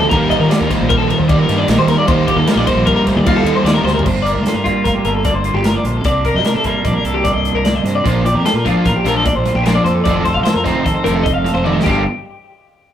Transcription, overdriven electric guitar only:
Already playing: D#4
0.12 D#3 G3 A#3 D#4
0.51 D#3 G3 A#3 D#4
0.70 G3 A#3 D#4
1.28 D#3 G3 A#3 D#4
1.48 G3 A#3 D#4
1.67 D#3 G3 A#3 D#4
2.08 D#3 G3 A#3 D#4
2.47 D#3 G3 A#3 D#4
2.67 G3 A#3 D#4
3.26 D#3 G3 A#3 D#4
3.45 G3 A#3 D#4
3.65 D#3 G3 A#3 D#4
8.04 A#2 F3 A#3 D4
8.25 muted overdriven electric guitar stroke
8.45 muted overdriven electric guitar stroke
8.65 A#2 F3 A#3 D4
8.86 muted overdriven electric guitar stroke
9.05 A#2 F3 A#3 D4
9.26 muted overdriven electric guitar stroke
9.46 muted overdriven electric guitar stroke
9.66 A#2 F3 A#3 D4
9.85 muted overdriven electric guitar stroke
10.06 C3 D#3 A3 D#4
10.25 muted overdriven electric guitar stroke
10.46 muted overdriven electric guitar stroke
10.64 C3 D#3 A3 D#4
10.85 muted overdriven electric guitar stroke
11.04 C3 D#3 A3 D#4
11.25 muted overdriven electric guitar stroke
11.45 muted overdriven electric guitar stroke
11.64 C3 D#3 A3 D#4
11.84 G2 D3 G3 A#3 D4 G4

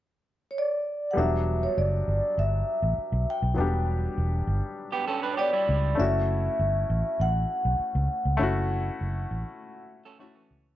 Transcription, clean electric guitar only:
4.92 B3 G4
5.08 C#4 A4
5.23 D4 B4
5.37 B3 G4
5.53 G3 E4
10.05 C#4 A4
10.20 A3 F#4
10.35 E3 C#4

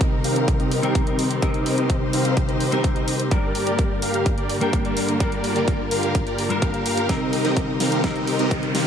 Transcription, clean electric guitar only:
Already playing: C3 G3 C4 D#4 A#4
0.82 C3 G3 C4 D#4 A#4
1.41 C3 G3 C4 D#4 A#4
2.71 C3 G3 C4 D#4 A#4
3.30 G2 G3 A#3 D4 A#4
4.60 G2 G3 A#3 D4 A#4
5.19 G2 G3 A#3 D4 A#4
6.49 G2 G3 A#3 D4 A#4
7.08 C3 G3 C4 D#4 A#4
8.03 C3 G3 C4 D#4 A#4

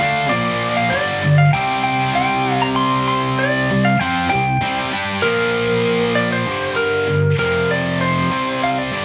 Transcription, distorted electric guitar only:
0.00 D3 A3 D4
0.30 A#2 F3 A#3
0.92 G2 D3 G3
1.23 G2 D3
1.54 C3 G3 C4
3.70 C3 G3
4.01 F3 C4 F4
4.31 C3 G3
4.61 C3 G3 C4
4.92 G3 D4 G4
5.23 A#2 F3 A#3
6.46 G2 D3 G3
7.08 G2 D3
7.39 F2 C3 F3
8.31 C3 G3 C4
8.92 G2 D3 G3

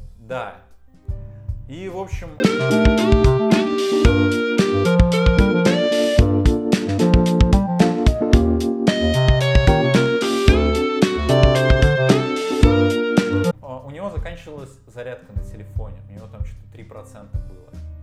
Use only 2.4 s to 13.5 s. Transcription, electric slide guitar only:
2.45 A#4
2.99 G4
3.52 G4
4.06 A#4
4.59 G4
4.86 A#4
5.13 A#4
5.66 D5
8.88 D#5
9.42 C#5
9.96 A#4
10.22 G4
10.49 A4
11.03 F#4
11.29 D5
11.55 C5
12.09 A4
12.63 A#4

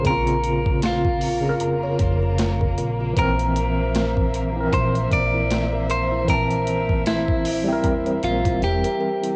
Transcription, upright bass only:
0.05 A#1
1.62 F1
2.00 F1
2.78 A#1
3.17 A#1
4.73 A#1
5.12 A#1
6.29 A#1
7.84 E1
8.24 A#1
8.62 E1

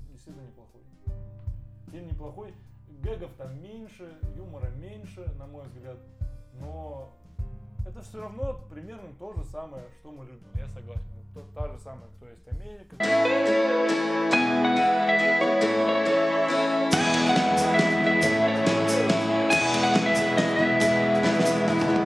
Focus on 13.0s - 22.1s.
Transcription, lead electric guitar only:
Already playing: E5
13.25 C#5
13.71 B4
14.33 G#5
14.65 F#5
15.09 E5
15.41 C#5
15.89 C#5
16.94 G#5
17.29 F#5
17.74 E5
18.07 E5
18.48 C#5
19.50 G#5
19.83 F#5
20.06 E5
20.37 D#5
20.56 E5

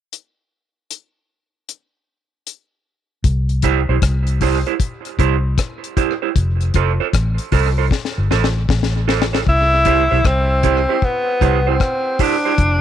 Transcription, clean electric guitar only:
3.64 E4 G4 C5
3.89 E4 G4 C5
4.42 E4 G4 C5
4.67 E4 G4 C5
5.19 E4 G4 C5
5.97 E4 G4 C5
6.22 E4 G4 C5
6.76 F4 A4 C5
7.00 F4 A4 C5
7.52 F4 A4 C5
7.78 F4 A4 C5
8.31 F4 A4 C5
9.08 F4 A4 C5
9.33 F4 A4 C5
9.86 E4 G4 C5
10.11 E4 G4 C5
10.64 E4 G4 C5
10.89 E4 G4 C5
11.41 E4 G4 C5
11.67 E4 G4 C5
12.20 E4 G4 C5
12.45 E4 G4 C5

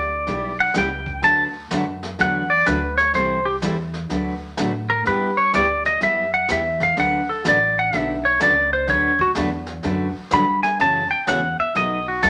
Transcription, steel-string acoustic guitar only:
0.27 G3 B3 E4 G4
0.75 G3 B3 E4 G4
1.23 D3 F#3 A3 D4 F#4 B4
1.71 D3 F#3 A3 D4 F#4 B4
2.19 D3 F#3 A3 D4 F#4 B4
2.67 D3 F#3 A3 D4 F#4 B4
3.15 E3 G3 C4 E4 A4
3.62 E3 G3 C4 E4 A4
4.11 D3 F#3 A3 D4 F#4 B4
4.59 D3 F#3 A3 D4 F#4 B4
5.06 G3 B3 E4 G4
5.54 G3 B3 E4 G4
6.02 G3 B3 E4 G4
6.48 G3 B3 E4 G4
6.96 D3 F#3 A3 D4 F#4 B4
7.44 D3 F#3 A3 D4 F#4 B4
7.93 D3 F#3 A3 D4 F#4 B4
8.40 D3 F#3 A3 D4 F#4 B4
8.87 D3 F#3 A3 D4 F#4 B4
9.36 D3 F#3 A3 D4 F#4 B4
9.83 D3 F#3 A3 D4 F#4 B4
10.32 D3 F#3 A3 D4 F#4 B4
10.79 C#3 E3 A3 C#4 F#4
11.27 C#3 E3 A3 C#4 F#4
11.75 B2 F#3 A3 D#4 F#4
12.22 B2 F#3 A3 D#4 F#4

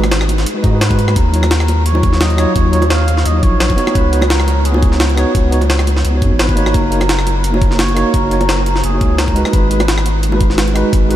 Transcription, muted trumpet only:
0.82 B4
1.16 A#4
1.86 C#5
2.21 D#5
2.56 C#5
2.91 F5
3.26 D#5
3.43 C#5
3.95 B4
4.30 A#4
4.65 G#4
6.40 B4
6.74 A#4
7.38 B4
7.44 A#4
7.79 C#5
8.14 A#4
8.84 G#4
9.18 A#4
9.53 B4

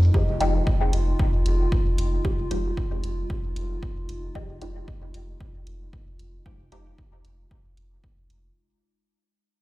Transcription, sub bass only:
0.29 F1
0.41 F1
0.93 F1
1.46 F1
1.98 F1
2.39 F1
2.51 F1
3.04 F1
3.56 F1
4.09 F1
4.50 F1
4.62 F1
5.14 F1
5.67 F1
6.19 F1
6.60 F1
6.72 F1
7.25 F1
7.77 F1
8.30 F1

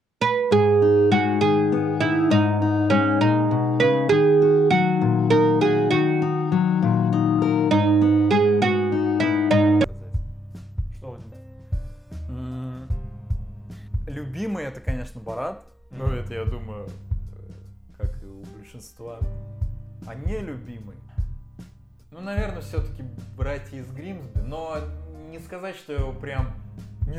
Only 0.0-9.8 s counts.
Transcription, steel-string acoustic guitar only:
0.51 G#2
0.82 D#4
1.11 G#3
1.42 D#3
1.72 B3
2.02 D#4
2.30 G#2
2.62 D#4
2.91 G#3
3.21 A#2
3.51 B2
3.81 C#3
4.11 D#3
4.42 F#4
4.71 F#3
5.01 A#2
5.32 D#4
5.62 F#4
5.92 D#3
6.22 D#4
6.52 F#3
6.82 A#2
7.13 D#4
7.42 A#4
7.71 G#2
8.01 B3
8.32 G#3
8.62 B3
8.92 D#4
9.22 B3
9.51 G#2
9.81 B3

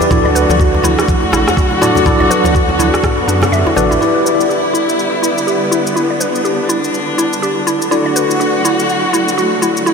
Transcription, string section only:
Already playing: D3
0.11 F#3 A3 F#4
2.06 B3
4.00 D3 G3 B3 E4
5.96 D4
7.91 F#3 A3 F#4
9.86 E4

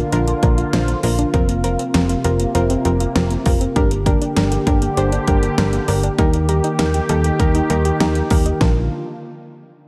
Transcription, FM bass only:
0.12 A#1
0.43 A#1
0.73 A#1
1.03 A#1
1.34 F1
1.94 F1
2.25 F1
2.55 F1
2.85 F1
3.15 F1
3.46 F1
3.76 G1
4.37 G1
4.67 G1
4.97 G1
5.28 G1
5.58 G1
5.88 G1
6.18 D#2
6.79 D#2
7.09 D#2
7.40 D#2
7.70 D#2
8.00 D#2
8.31 D#2
8.61 A#1

